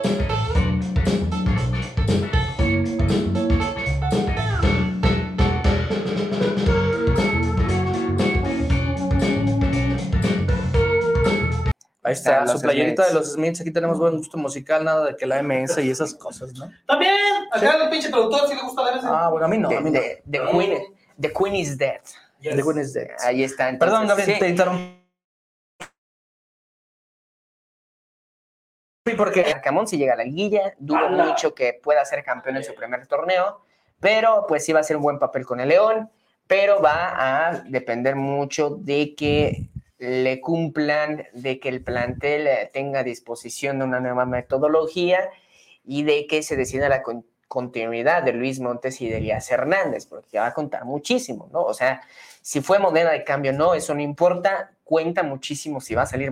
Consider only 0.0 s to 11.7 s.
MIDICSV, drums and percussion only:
0, 0, Header, 1, 2, 480
1, 0, Start_track
1, 0, Tempo, 509338
1, 522, Time_signature, 4, 2, 24, 8
1, 11041, End_track
2, 0, Start_track
2, 0, Title_t, "Drums"
2, 33, Note_on_c, 9, 54, 104
2, 37, Note_on_c, 9, 42, 86
2, 41, Note_on_c, 9, 38, 106
2, 128, Note_off_c, 9, 54, 0
2, 131, Note_off_c, 9, 42, 0
2, 136, Note_off_c, 9, 38, 0
2, 187, Note_on_c, 9, 36, 74
2, 274, Note_on_c, 9, 46, 79
2, 281, Note_off_c, 9, 36, 0
2, 368, Note_off_c, 9, 46, 0
2, 517, Note_on_c, 9, 42, 77
2, 518, Note_on_c, 9, 36, 103
2, 612, Note_off_c, 9, 36, 0
2, 612, Note_off_c, 9, 42, 0
2, 769, Note_on_c, 9, 42, 70
2, 863, Note_off_c, 9, 42, 0
2, 904, Note_on_c, 9, 36, 97
2, 991, Note_on_c, 9, 54, 92
2, 998, Note_off_c, 9, 36, 0
2, 1000, Note_on_c, 9, 42, 85
2, 1005, Note_on_c, 9, 38, 110
2, 1085, Note_off_c, 9, 54, 0
2, 1094, Note_off_c, 9, 42, 0
2, 1099, Note_off_c, 9, 38, 0
2, 1239, Note_on_c, 9, 42, 73
2, 1333, Note_off_c, 9, 42, 0
2, 1378, Note_on_c, 9, 36, 85
2, 1379, Note_on_c, 9, 38, 34
2, 1472, Note_off_c, 9, 36, 0
2, 1473, Note_off_c, 9, 38, 0
2, 1484, Note_on_c, 9, 42, 86
2, 1579, Note_off_c, 9, 42, 0
2, 1634, Note_on_c, 9, 38, 33
2, 1714, Note_on_c, 9, 42, 79
2, 1728, Note_off_c, 9, 38, 0
2, 1808, Note_off_c, 9, 42, 0
2, 1860, Note_on_c, 9, 36, 88
2, 1954, Note_off_c, 9, 36, 0
2, 1956, Note_on_c, 9, 54, 98
2, 1961, Note_on_c, 9, 42, 84
2, 1966, Note_on_c, 9, 38, 103
2, 2050, Note_off_c, 9, 54, 0
2, 2056, Note_off_c, 9, 42, 0
2, 2060, Note_off_c, 9, 38, 0
2, 2197, Note_on_c, 9, 46, 82
2, 2201, Note_on_c, 9, 36, 101
2, 2292, Note_off_c, 9, 46, 0
2, 2295, Note_off_c, 9, 36, 0
2, 2439, Note_on_c, 9, 36, 96
2, 2443, Note_on_c, 9, 42, 87
2, 2534, Note_off_c, 9, 36, 0
2, 2537, Note_off_c, 9, 42, 0
2, 2689, Note_on_c, 9, 42, 76
2, 2783, Note_off_c, 9, 42, 0
2, 2822, Note_on_c, 9, 36, 94
2, 2908, Note_on_c, 9, 54, 93
2, 2917, Note_off_c, 9, 36, 0
2, 2918, Note_on_c, 9, 42, 90
2, 2923, Note_on_c, 9, 38, 112
2, 3002, Note_off_c, 9, 54, 0
2, 3012, Note_off_c, 9, 42, 0
2, 3017, Note_off_c, 9, 38, 0
2, 3158, Note_on_c, 9, 42, 76
2, 3252, Note_off_c, 9, 42, 0
2, 3298, Note_on_c, 9, 36, 93
2, 3302, Note_on_c, 9, 38, 35
2, 3392, Note_off_c, 9, 36, 0
2, 3396, Note_off_c, 9, 38, 0
2, 3403, Note_on_c, 9, 42, 86
2, 3497, Note_off_c, 9, 42, 0
2, 3554, Note_on_c, 9, 38, 33
2, 3637, Note_on_c, 9, 42, 91
2, 3648, Note_off_c, 9, 38, 0
2, 3732, Note_off_c, 9, 42, 0
2, 3870, Note_on_c, 9, 54, 104
2, 3881, Note_on_c, 9, 42, 80
2, 3885, Note_on_c, 9, 38, 107
2, 3964, Note_off_c, 9, 54, 0
2, 3975, Note_off_c, 9, 42, 0
2, 3980, Note_off_c, 9, 38, 0
2, 4027, Note_on_c, 9, 36, 68
2, 4114, Note_on_c, 9, 46, 80
2, 4122, Note_off_c, 9, 36, 0
2, 4208, Note_off_c, 9, 46, 0
2, 4360, Note_on_c, 9, 36, 97
2, 4360, Note_on_c, 9, 49, 84
2, 4367, Note_on_c, 9, 38, 108
2, 4454, Note_off_c, 9, 36, 0
2, 4454, Note_off_c, 9, 49, 0
2, 4461, Note_off_c, 9, 38, 0
2, 4744, Note_on_c, 9, 36, 117
2, 4752, Note_on_c, 9, 38, 111
2, 4838, Note_off_c, 9, 36, 0
2, 4846, Note_off_c, 9, 38, 0
2, 5080, Note_on_c, 9, 36, 110
2, 5084, Note_on_c, 9, 38, 107
2, 5174, Note_off_c, 9, 36, 0
2, 5179, Note_off_c, 9, 38, 0
2, 5317, Note_on_c, 9, 49, 92
2, 5320, Note_on_c, 9, 36, 119
2, 5323, Note_on_c, 9, 38, 110
2, 5411, Note_off_c, 9, 49, 0
2, 5414, Note_off_c, 9, 36, 0
2, 5417, Note_off_c, 9, 38, 0
2, 5563, Note_on_c, 9, 38, 77
2, 5657, Note_off_c, 9, 38, 0
2, 5706, Note_on_c, 9, 38, 72
2, 5801, Note_off_c, 9, 38, 0
2, 5804, Note_on_c, 9, 38, 73
2, 5898, Note_off_c, 9, 38, 0
2, 5951, Note_on_c, 9, 38, 73
2, 6042, Note_off_c, 9, 38, 0
2, 6042, Note_on_c, 9, 38, 107
2, 6136, Note_off_c, 9, 38, 0
2, 6189, Note_on_c, 9, 38, 95
2, 6277, Note_on_c, 9, 49, 92
2, 6279, Note_on_c, 9, 36, 102
2, 6283, Note_off_c, 9, 38, 0
2, 6371, Note_off_c, 9, 49, 0
2, 6374, Note_off_c, 9, 36, 0
2, 6526, Note_on_c, 9, 42, 79
2, 6620, Note_off_c, 9, 42, 0
2, 6664, Note_on_c, 9, 36, 96
2, 6743, Note_on_c, 9, 54, 95
2, 6758, Note_off_c, 9, 36, 0
2, 6762, Note_on_c, 9, 42, 96
2, 6767, Note_on_c, 9, 38, 106
2, 6838, Note_off_c, 9, 54, 0
2, 6856, Note_off_c, 9, 42, 0
2, 6861, Note_off_c, 9, 38, 0
2, 6998, Note_on_c, 9, 42, 78
2, 7092, Note_off_c, 9, 42, 0
2, 7138, Note_on_c, 9, 36, 96
2, 7142, Note_on_c, 9, 38, 37
2, 7232, Note_off_c, 9, 36, 0
2, 7236, Note_off_c, 9, 38, 0
2, 7242, Note_on_c, 9, 42, 91
2, 7336, Note_off_c, 9, 42, 0
2, 7397, Note_on_c, 9, 38, 29
2, 7476, Note_on_c, 9, 42, 81
2, 7491, Note_off_c, 9, 38, 0
2, 7571, Note_off_c, 9, 42, 0
2, 7711, Note_on_c, 9, 54, 97
2, 7718, Note_on_c, 9, 42, 82
2, 7723, Note_on_c, 9, 38, 102
2, 7805, Note_off_c, 9, 54, 0
2, 7812, Note_off_c, 9, 42, 0
2, 7817, Note_off_c, 9, 38, 0
2, 7867, Note_on_c, 9, 36, 69
2, 7958, Note_on_c, 9, 46, 86
2, 7961, Note_off_c, 9, 36, 0
2, 8052, Note_off_c, 9, 46, 0
2, 8198, Note_on_c, 9, 36, 105
2, 8199, Note_on_c, 9, 42, 83
2, 8293, Note_off_c, 9, 36, 0
2, 8293, Note_off_c, 9, 42, 0
2, 8451, Note_on_c, 9, 42, 68
2, 8545, Note_off_c, 9, 42, 0
2, 8584, Note_on_c, 9, 36, 93
2, 8664, Note_on_c, 9, 54, 86
2, 8678, Note_off_c, 9, 36, 0
2, 8684, Note_on_c, 9, 42, 98
2, 8689, Note_on_c, 9, 38, 112
2, 8759, Note_off_c, 9, 54, 0
2, 8778, Note_off_c, 9, 42, 0
2, 8783, Note_off_c, 9, 38, 0
2, 8923, Note_on_c, 9, 42, 72
2, 9017, Note_off_c, 9, 42, 0
2, 9060, Note_on_c, 9, 36, 88
2, 9065, Note_on_c, 9, 38, 33
2, 9154, Note_off_c, 9, 36, 0
2, 9160, Note_off_c, 9, 38, 0
2, 9168, Note_on_c, 9, 42, 93
2, 9262, Note_off_c, 9, 42, 0
2, 9317, Note_on_c, 9, 38, 32
2, 9404, Note_on_c, 9, 42, 84
2, 9411, Note_off_c, 9, 38, 0
2, 9499, Note_off_c, 9, 42, 0
2, 9542, Note_on_c, 9, 36, 93
2, 9633, Note_on_c, 9, 54, 110
2, 9637, Note_off_c, 9, 36, 0
2, 9647, Note_on_c, 9, 42, 75
2, 9652, Note_on_c, 9, 38, 96
2, 9727, Note_off_c, 9, 54, 0
2, 9742, Note_off_c, 9, 42, 0
2, 9746, Note_off_c, 9, 38, 0
2, 9879, Note_on_c, 9, 46, 88
2, 9884, Note_on_c, 9, 36, 89
2, 9974, Note_off_c, 9, 46, 0
2, 9978, Note_off_c, 9, 36, 0
2, 10124, Note_on_c, 9, 36, 104
2, 10128, Note_on_c, 9, 42, 82
2, 10219, Note_off_c, 9, 36, 0
2, 10222, Note_off_c, 9, 42, 0
2, 10376, Note_on_c, 9, 42, 71
2, 10470, Note_off_c, 9, 42, 0
2, 10510, Note_on_c, 9, 36, 88
2, 10594, Note_on_c, 9, 54, 92
2, 10605, Note_off_c, 9, 36, 0
2, 10607, Note_on_c, 9, 42, 92
2, 10612, Note_on_c, 9, 38, 104
2, 10688, Note_off_c, 9, 54, 0
2, 10701, Note_off_c, 9, 42, 0
2, 10706, Note_off_c, 9, 38, 0
2, 10852, Note_on_c, 9, 42, 72
2, 10947, Note_off_c, 9, 42, 0
2, 10987, Note_on_c, 9, 36, 90
2, 10991, Note_on_c, 9, 38, 34
2, 11041, Note_off_c, 9, 36, 0
2, 11041, Note_off_c, 9, 38, 0
2, 11041, End_track
0, 0, End_of_file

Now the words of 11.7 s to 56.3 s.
Ahí está, su playerita de los Smiths. Aquí tenemos buen gusto musical, nada de que la MS y esas cosas, ¿no? También, acá el pinche productor sí le gusta la MS. Ah, bueno, a mí no, a mí no. The, Queen, the Queen is Dead. The Queen is Dead. Ahí está. Entonces, Perdón, Gabriel, te interrumpí. Porque Arcamón si llega a la liguilla, dudo mucho que pueda ser campeón en su primer torneo, pero pues sí va a ser un buen papel con el León, pero va a depender mucho de que le cumplan, de que el plantel eh, tenga disposición de una nueva metodología y de que se decida la continuidad de Luis Montes y de Elías Hernández, porque va a contar muchísimo, ¿no? O sea, si fue moneda de cambio no, eso no importa, cuenta muchísimo si va a salir